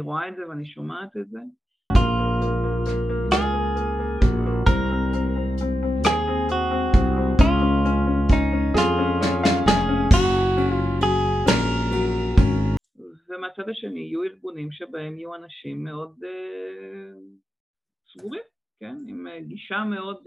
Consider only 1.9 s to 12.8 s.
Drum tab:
CC |------------|------------|------------|x-----------|
RD |------------|------------|------------|--x-x-x-x-x-|
HH |x-x-x-x-x-x-|x-x-x-x-x-x-|x-x-x-------|------------|
SD |----r-r-----|------r-----|------o-ooo-|------o-----|
BD |o---------o-|o---------o-|o---o-------|o---------o-|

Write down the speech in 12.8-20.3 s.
ומהצד השני יהיו ארגונים שבהם יהיו אנשים מאוד uh, סגורים, כן? עם uh, גישה מאוד...